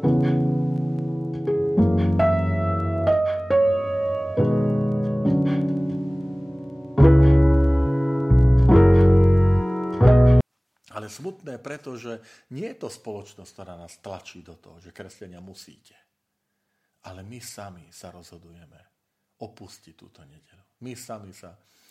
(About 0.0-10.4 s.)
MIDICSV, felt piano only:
0, 0, Header, 1, 2, 480
1, 0, Start_track
1, 0, Tempo, 869565
1, 18, Time_signature, 4, 2, 24, 8
1, 5745, End_track
2, 0, Start_track
2, 0, Title_t, "Felt piano"
2, 0, Program_c, 0, 0
2, 0, Control_c, 0, 64, 127
2, 16, Note_on_c, 0, 49, 53
2, 19, Note_on_c, 0, 52, 52
2, 22, Note_on_c, 0, 59, 58
2, 24, Control_c, 0, 64, 0
2, 116, Control_c, 0, 64, 127
2, 714, Note_off_c, 0, 49, 0
2, 716, Note_off_c, 0, 52, 0
2, 718, Note_off_c, 0, 59, 0
2, 812, Note_on_c, 0, 68, 72
2, 978, Note_on_c, 0, 42, 47
2, 983, Note_on_c, 0, 52, 45
2, 985, Control_c, 0, 64, 0
2, 985, Note_on_c, 0, 58, 58
2, 1081, Control_c, 0, 64, 127
2, 1211, Note_on_c, 0, 76, 93
2, 1227, Note_off_c, 0, 68, 0
2, 1672, Note_off_c, 0, 76, 0
2, 1676, Note_off_c, 0, 42, 0
2, 1678, Note_off_c, 0, 52, 0
2, 1679, Note_off_c, 0, 58, 0
2, 1694, Note_on_c, 0, 75, 91
2, 1704, Control_c, 0, 64, 0
2, 1786, Control_c, 0, 64, 127
2, 1919, Note_off_c, 0, 75, 0
2, 1934, Note_on_c, 0, 73, 98
2, 2413, Note_on_c, 0, 71, 67
2, 2415, Note_on_c, 0, 47, 45
2, 2419, Note_on_c, 0, 51, 44
2, 2422, Note_on_c, 0, 56, 55
2, 2430, Note_off_c, 0, 73, 0
2, 2751, Note_off_c, 0, 47, 0
2, 2754, Note_off_c, 0, 51, 0
2, 2755, Note_off_c, 0, 56, 0
2, 2896, Note_on_c, 0, 50, 46
2, 2899, Note_on_c, 0, 54, 42
2, 2903, Note_on_c, 0, 61, 47
2, 2905, Control_c, 0, 64, 0
2, 2999, Control_c, 0, 64, 127
2, 3113, Note_off_c, 0, 71, 0
2, 3232, Note_off_c, 0, 50, 0
2, 3234, Note_off_c, 0, 54, 0
2, 3235, Note_off_c, 0, 61, 0
2, 3851, Note_on_c, 0, 49, 92
2, 3863, Note_on_c, 0, 61, 88
2, 3865, Control_c, 0, 64, 0
2, 3876, Note_on_c, 0, 64, 80
2, 3887, Note_on_c, 0, 71, 94
2, 3974, Control_c, 0, 64, 127
2, 4715, Note_off_c, 0, 49, 0
2, 4721, Note_off_c, 0, 61, 0
2, 4727, Note_off_c, 0, 64, 0
2, 4733, Note_off_c, 0, 71, 0
2, 4796, Note_on_c, 0, 54, 81
2, 4809, Note_on_c, 0, 64, 90
2, 4821, Note_on_c, 0, 68, 84
2, 4823, Control_c, 0, 64, 0
2, 4834, Note_on_c, 0, 70, 98
2, 4918, Control_c, 0, 64, 127
2, 5452, Note_off_c, 0, 54, 0
2, 5459, Note_off_c, 0, 64, 0
2, 5465, Note_off_c, 0, 68, 0
2, 5471, Note_off_c, 0, 70, 0
2, 5523, Note_on_c, 0, 47, 84
2, 5536, Note_on_c, 0, 59, 78
2, 5546, Control_c, 0, 64, 0
2, 5546, Note_on_c, 0, 68, 81
2, 5559, Note_on_c, 0, 75, 95
2, 5654, Control_c, 0, 64, 127
2, 5745, Note_off_c, 0, 47, 0
2, 5745, Note_off_c, 0, 59, 0
2, 5745, Note_off_c, 0, 68, 0
2, 5745, Note_off_c, 0, 75, 0
2, 5745, End_track
0, 0, End_of_file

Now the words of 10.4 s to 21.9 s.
Ale smutné, pretože nie je to spoločnosť, ktorá nás tlačí do toho, že kresťania musíte. Ale my sami sa rozhodujeme opustiť túto nedelu. My sami sa